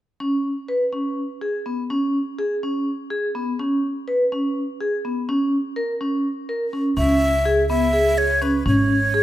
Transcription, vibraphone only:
0.20 0.47 C#4 medium
0.68 0.82 B4 medium
0.93 1.19 C#4 soft
1.41 1.55 G#4 soft
1.66 1.79 B3 soft
1.90 2.16 C#4 medium
2.39 2.52 G#4 medium
2.63 2.89 C#4 soft
3.10 3.24 G#4 medium
3.35 3.48 B3 soft
3.59 3.86 C#4 medium
4.08 4.21 B4 medium
4.32 4.58 C#4 medium
4.81 4.94 G#4 medium
5.05 5.18 B3 soft
5.29 5.55 C#4 medium
5.76 5.90 A#4 medium
6.01 6.27 C#4 medium
6.49 6.62 A#4 medium
6.73 6.86 C#4 medium
6.97 7.23 C#4 medium
7.45 7.59 G#4 medium
7.70 7.83 B3 medium
7.93 8.20 G#4 medium
8.42 8.55 C#4 medium
8.66 8.92 C#4 medium
9.14 9.23 G#4 medium

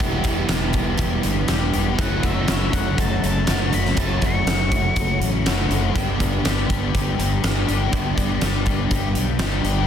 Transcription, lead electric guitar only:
2.01 2.25 F#5 medium
2.25 2.49 E5 medium
2.50 2.75 E5 medium
2.75 2.99 F#5 medium
3.00 3.24 A5 medium
3.25 3.75 A5 medium
3.75 3.99 B5 medium
4.00 4.24 A5 medium
4.25 5.19 C#6 medium

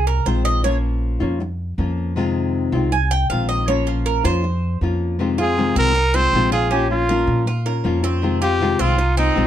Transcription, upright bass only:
0.00 0.22 C2 medium
0.26 1.15 A#1 medium
1.21 1.74 F2 medium
1.78 2.67 F2 medium
2.72 3.26 C2 loud
3.30 4.19 A#1 medium
4.24 4.77 F2 loud
4.81 5.70 F2 medium
5.76 6.29 C2 medium
6.33 7.22 A#1 medium
7.27 7.80 A#2 loud
7.85 8.73 F2 medium
8.79 9.32 C2 medium
9.36 9.47 A#1 medium

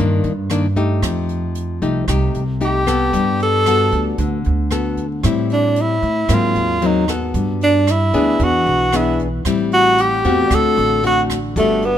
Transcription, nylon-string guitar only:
0.00 1.00 G2 medium
0.00 0.31 D#3 medium
0.00 0.32 A#3 medium
0.00 0.32 D4 medium
0.50 0.66 D#3 medium
0.50 0.66 A#3 medium
0.50 0.66 D4 medium
0.76 1.78 A3 medium
0.76 1.78 D#4 medium
0.76 1.78 G4 medium
1.03 2.06 F3 medium
1.82 2.04 A3 medium
1.82 2.04 D#4 medium
1.82 2.05 G4 medium
2.08 3.11 C3 medium
2.08 2.42 A3 soft
2.08 2.43 D#4 medium
2.08 2.43 G4 medium
2.61 2.83 A3 medium
2.61 2.83 D#4 medium
2.61 2.83 G4 medium
2.87 3.62 B3 medium
2.87 3.62 A4 medium
3.13 4.16 G3 medium
3.67 4.37 B3 medium
3.67 4.38 F#4 medium
3.67 4.38 A4 medium
4.19 5.22 D3 medium
4.71 5.05 B3 medium
4.71 5.06 F#4 medium
4.71 5.06 A4 medium
5.24 6.27 A2 soft
5.24 5.95 G3 medium
5.24 5.95 C4 soft
5.24 5.95 E4 medium
6.29 7.32 G#2 medium
6.29 6.78 F#3 medium
6.29 6.78 A#3 soft
6.29 6.78 C4 medium
6.82 7.04 F#3 medium
6.82 7.04 A#3 medium
6.82 7.05 C4 medium
7.09 7.83 B3 medium
7.09 7.84 F#4 medium
7.09 7.84 A4 medium
7.35 8.38 G3 medium
8.14 8.89 B3 medium
8.14 8.89 D4 medium
8.14 8.89 G#4 medium
8.40 9.43 E3 medium
8.93 9.27 B3 medium
8.93 9.27 D4 medium
8.93 9.27 G#4 medium
9.46 10.49 A2 medium
9.46 10.21 G3 medium
9.46 10.21 C4 medium
9.46 10.21 E4 medium
10.25 10.99 A3 medium
10.25 11.00 C4 medium
10.25 11.00 F#4 medium
10.51 11.54 D3 medium
11.04 11.37 A3 medium
11.04 11.38 C4 medium
11.04 11.38 F#4 medium
11.56 11.98 G3 medium
11.56 11.90 B3 soft
11.56 11.90 F#4 medium
11.56 11.91 A4 medium

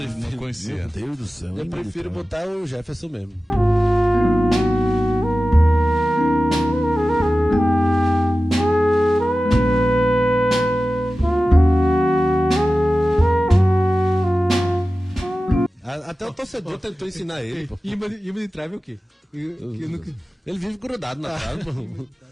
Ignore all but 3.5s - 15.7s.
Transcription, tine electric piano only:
4.14 7.50 A#3 medium
4.14 6.16 B3 soft
4.21 7.55 F#3 medium
4.21 6.19 D#4 soft
6.17 7.50 B3 soft
6.17 7.52 C#4 soft
6.17 7.50 D#4 soft
7.50 9.44 G#3 soft
7.50 9.48 B3 soft
7.50 9.51 D#4 soft
7.50 9.52 G5 medium
9.45 11.48 G#3 soft
9.45 11.50 B3 soft
9.53 11.52 D4 soft
9.53 11.54 F4 soft
11.51 15.47 F#3 soft
11.51 15.48 A#3 soft
11.51 15.50 C#4 soft
11.51 15.51 F5 medium
15.48 15.66 F#3 soft
15.48 15.66 A#3 soft
15.48 15.66 C#4 soft
15.53 15.66 F4 medium

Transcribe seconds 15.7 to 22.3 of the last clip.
A- Até o torcedor tentou ensinar ele, pô. Imã de, imã de trave é o quê? Eu, eu nunca, Ele vive grudado na trave, pô.